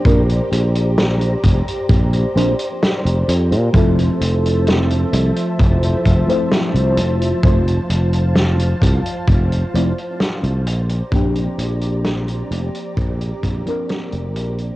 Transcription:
Already playing: G4 C5 D5 A#5
0.05 A#1 F3 A#3 C4 D4 A#4, kick, closed hi-hat
0.29 closed hi-hat
0.52 A#1, closed hi-hat
0.75 closed hi-hat
0.98 snare, closed hi-hat
1.21 closed hi-hat
1.44 F1, kick, closed hi-hat
1.68 closed hi-hat
1.89 A#1, kick, closed hi-hat
2.13 closed hi-hat
2.35 A#1 F3 A#3 C4 D4 C5, closed hi-hat
2.59 closed hi-hat
2.83 snare, closed hi-hat
3.05 F1, closed hi-hat
3.28 F2, closed hi-hat
3.52 A#2, closed hi-hat
3.73 F1 F3 A3 C4 E4 A4 E5 A5, kick, closed hi-hat
3.99 closed hi-hat
4.21 F1, closed hi-hat
4.46 closed hi-hat
4.67 snare, closed hi-hat
4.90 closed hi-hat
5.13 C2, closed hi-hat
5.36 closed hi-hat
5.59 F1, kick, closed hi-hat
5.83 closed hi-hat
6.05 F1, kick, closed hi-hat
6.27 F3 A3 C4 E4 C5, closed hi-hat
6.51 snare, closed hi-hat
6.74 C2, closed hi-hat
6.97 F1, closed hi-hat
7.22 closed hi-hat
7.43 F1 F3 A3 C4 E4 C5 F5, kick, closed hi-hat
7.68 closed hi-hat
7.90 F1, closed hi-hat
8.13 closed hi-hat
8.36 snare, closed hi-hat
8.60 closed hi-hat
8.82 C2, kick, closed hi-hat
9.06 closed hi-hat
9.28 F1, kick, closed hi-hat
9.52 closed hi-hat
9.74 F1 F3 A3 C4 E4 D5, closed hi-hat
9.98 closed hi-hat
10.20 snare, closed hi-hat
10.43 C2, closed hi-hat
10.66 A#1 G4 D5 A#5, closed hi-hat
10.89 closed hi-hat
11.12 A#1 F3 A#3 C4 D4 G4, kick, closed hi-hat
11.36 closed hi-hat
11.58 A#1, closed hi-hat
11.82 closed hi-hat
12.05 snare, closed hi-hat
12.28 closed hi-hat
12.51 F1, closed hi-hat
12.75 closed hi-hat
12.97 A#1, kick, closed hi-hat
13.21 closed hi-hat
13.43 A#1, kick, closed hi-hat
13.65 F3 A#3 C4 D4 A#4, closed hi-hat
13.89 snare, closed hi-hat
14.12 F1, closed hi-hat
14.36 A#1, closed hi-hat
14.59 closed hi-hat

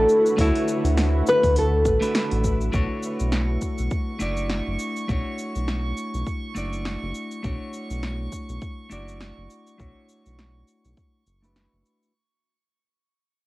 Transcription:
Already playing: D3 A3 D4 E4 F#4 A4 B4 D5
0.09 cabasa
0.26 cabasa
0.37 D2 A3 D4 E4 F#4 C#5, kick, open hi-hat, cabasa
0.56 open hi-hat
0.68 cabasa
0.84 D2, open hi-hat, cabasa
0.98 snare, open hi-hat, cabasa
1.27 B4, cabasa
1.43 D2, kick, open hi-hat, cabasa
1.56 A4, open hi-hat, cabasa
1.85 A1, kick, cabasa
2.01 A3 D4 E4 F#4 B4, open hi-hat, cabasa
2.15 snare, open hi-hat, cabasa
2.31 A1, open hi-hat
2.44 kick, cabasa
2.61 cabasa
2.72 B1 A3 D4 E4 F#4 C#5 C#6, kick, cabasa
3.03 cabasa
3.20 B1, cabasa
3.32 snare, cabasa
3.62 kick, cabasa
3.78 B1, cabasa
3.91 kick, cabasa
4.19 F#1 A3 D4 E4 F#4 D5, cabasa
4.37 cabasa
4.50 snare, cabasa
4.67 F#1
4.79 cabasa
4.97 cabasa
5.08 B1 A3 D4 E4 F#4 C#5, kick, cabasa
5.38 cabasa
5.56 B1, cabasa
5.68 snare, cabasa
5.97 cabasa
6.14 B1, cabasa
6.27 kick, cabasa
6.55 F#1 A3 D4 E4 F#4 D5, cabasa
6.73 cabasa
6.85 snare, cabasa
7.03 F#1
7.15 cabasa
7.31 cabasa
7.43 B1 A3 D4 E4 F#4 C#5, kick, cabasa
7.73 cabasa
7.90 B1, cabasa
8.03 snare, cabasa
8.32 kick, cabasa
8.49 B1, cabasa
8.62 kick, cabasa
8.89 F#1 A3 D4 E4 F#4 D5, cabasa
9.08 cabasa
9.21 snare, cabasa
9.38 F#1
9.50 cabasa
9.67 cabasa
9.78 B1 A3 D4 E4 F#4 C#5, kick, cabasa
10.09 cabasa
10.26 B1, cabasa
10.39 snare, cabasa
10.68 cabasa
10.85 B1, cabasa
10.97 kick, cabasa
11.26 F#1, cabasa
11.42 A3 D4 E4 F#4 B4, cabasa
11.56 snare, cabasa
11.73 F#1
11.86 cabasa
12.03 cabasa

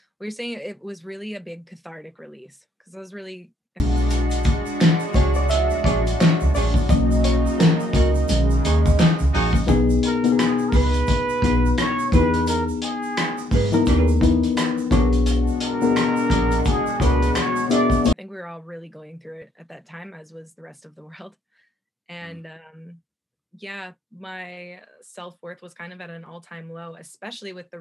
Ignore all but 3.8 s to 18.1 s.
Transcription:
Already playing: B1 F#3 G#3 D4 F#4
3.97 shaker
4.10 closed hi-hat, shaker
4.31 closed hi-hat, shaker
4.43 kick, closed hi-hat, shaker
4.66 shaker
4.80 finger snap, snare, closed hi-hat, shaker
5.00 shaker
5.13 C#2 D4 G#4 C#5, kick, closed hi-hat, shaker
5.34 D5, shaker
5.49 E5, closed hi-hat, shaker
5.70 shaker
5.84 A#1 D4 G#4 C#5 D5, kick, closed hi-hat
6.07 closed hi-hat, shaker
6.20 C#5, finger snap, snare, closed hi-hat, shaker
6.40 C#2, shaker
6.55 A#1 D4 G#4 C#5 D5, open hi-hat, shaker
6.74 kick, shaker
6.88 B1 C#3 F#3 A#3 C#4 D#4 D#5, kick, closed hi-hat, shaker
7.11 shaker
7.24 C#5, closed hi-hat, shaker
7.46 shaker
7.59 A#4, finger snap, snare, closed hi-hat, shaker
7.80 shaker
7.93 C#2 F#4 A#4 C#5, kick, closed hi-hat, shaker
8.15 shaker
8.28 B1 C#3 D#3 G#3 C#4, closed hi-hat, shaker
8.50 shaker
8.65 D#2 D#4 G#4 C#5, closed hi-hat, shaker
8.86 kick, shaker
8.98 C#4 D#4 F#4, finger snap, snare, closed hi-hat, shaker
9.19 C#2, shaker
9.33 A#1 C#4 D#4 F#4 G#4 C#5, open hi-hat
9.53 kick, shaker
9.67 B1 B2 B3 D#4 G#4, kick, closed hi-hat, shaker
9.90 shaker
10.03 A#4, closed hi-hat
10.23 B2 B3 D#4 F#4, closed hi-hat, shaker
10.32 G#4 A#4
10.39 G#4, finger snap, cross-stick, closed hi-hat, shaker
10.59 shaker
10.69 C#2 A#4, kick, shaker
10.74 D#4 G#4 B4, open hi-hat
10.93 closed hi-hat, shaker
11.07 kick, closed hi-hat, shaker
11.29 shaker
11.42 B1 B2 B3 D#4 F#4 G#4 B4, kick, closed hi-hat, shaker
11.66 shaker
11.78 C#5, finger snap, cross-stick, closed hi-hat, shaker
11.99 shaker
12.12 E2 E3 B3 D#4 G4 G#4 B4, kick, closed hi-hat, shaker
12.21 G#4
12.34 closed hi-hat, shaker
12.47 A#4, closed hi-hat, shaker
12.69 shaker
12.82 G#4, closed hi-hat
13.03 shaker
13.17 finger snap, cross-stick, closed hi-hat, shaker
13.38 shaker
13.51 G#2 D#4 G#4 B4, kick, open hi-hat, shaker
13.72 E3 B3 D#4 A#4, closed hi-hat, shaker
13.86 D#2 D#4 G#4 B4, kick, closed hi-hat, shaker
14.08 shaker
14.21 E2 E3 B3 D#4 B4, kick, closed hi-hat, shaker
14.43 closed hi-hat, shaker
14.57 finger snap, cross-stick, closed hi-hat, shaker
14.78 shaker
14.91 B1 B2 B3 D4 F#4 G#4 A#4 C#5, kick, closed hi-hat, shaker
15.13 closed hi-hat, shaker
15.25 G#3 D4 F#4, closed hi-hat, shaker
15.48 shaker
15.60 A#4, closed hi-hat
15.81 B2 B3 D4 F#4 G#4 A#4, shaker
15.96 finger snap, cross-stick, closed hi-hat, shaker
16.16 shaker
16.30 A#1 D4 G#4 A#4, kick, closed hi-hat, shaker
16.51 closed hi-hat, shaker
16.65 G#4, kick, closed hi-hat, shaker
16.87 shaker
17.00 C#2 B2 B3 D4 F#4 G#4 A#4 B4 C#5, kick, closed hi-hat, shaker
17.22 closed hi-hat, shaker
17.35 C#5, finger snap, cross-stick, closed hi-hat, shaker
17.56 shaker
17.69 B2 B3 D4 F#4 G#4 A#4 D5 E5, closed hi-hat, shaker
17.90 kick, closed hi-hat, shaker
18.05 B1 B2 C#3 F#3 A#3 D#4 E4 C#5 D#5, closed hi-hat, shaker

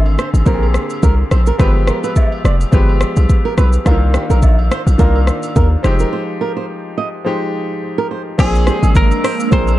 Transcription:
Already playing: G#1 D3 A#3 C4 G#4
0.06 high agogo
0.18 C5, cross-stick, shaker
0.34 G#1, high agogo, shaker
0.45 A#1 D3 A#3 C4 G4 A#4, kick, shaker
0.54 G#4
0.63 high agogo
0.74 cross-stick, shaker
0.90 high agogo, shaker
1.03 C2 A#4, kick, shaker
1.31 A#1 C5, cross-stick, high agogo, shaker
1.46 A#4, shaker
1.58 G1 F3 G#3 B3 G4 B4, kick, cross-stick, high agogo, shaker
1.87 A#4, cross-stick, shaker
2.04 B4, high agogo, shaker
2.16 kick, low woodblock, shaker
2.32 high agogo
2.45 F1 D5, cross-stick, shaker
2.61 high agogo, shaker
2.71 G1 F3 G#3 B3 G4 B4, kick, shaker
2.89 high agogo
3.01 cross-stick, shaker
3.16 B1, high agogo, shaker
3.29 kick, shaker
3.45 A#4
3.58 B1 B4, cross-stick, high agogo, shaker
3.73 shaker
3.85 C2 D3 A#3 D4 F4 A#4, kick, cross-stick, high agogo, shaker
3.91 D#3
4.14 G4, cross-stick, shaker
4.30 A#1 A#4, high agogo, shaker
4.42 kick, low woodblock, shaker
4.59 high agogo
4.71 C5, cross-stick, shaker
4.87 A#1, high agogo, shaker
4.98 C2 D#3 A#3 D4 F4 A#4, kick, shaker
5.16 high agogo
5.27 cross-stick, shaker
5.43 high agogo, shaker
5.56 D#2 A#4, kick, shaker
5.83 F1 F3 G#3 D#4 G4 C5, cross-stick, high agogo, shaker
5.99 A#4, shaker
6.13 C5
6.41 A#4
6.57 C5
6.98 D#5
7.25 F3 G#3 D#4 G4 C5
7.98 A#4
8.11 C5
8.38 A#1 F3 G#3 A#3 C4 D4 G#4, kick, cross-stick, crash, high agogo, shaker
8.55 shaker
8.67 G4, cross-stick, shaker
8.83 G#1 G#4, high agogo, shaker
8.95 A#4, kick, shaker
9.11 high agogo, shaker
9.24 C5, cross-stick, open hi-hat, shaker
9.40 high agogo, shaker
9.51 A#1 F3 A#3 C4 D4 G#4 A#4 C5, kick, shaker
9.68 high agogo, shaker

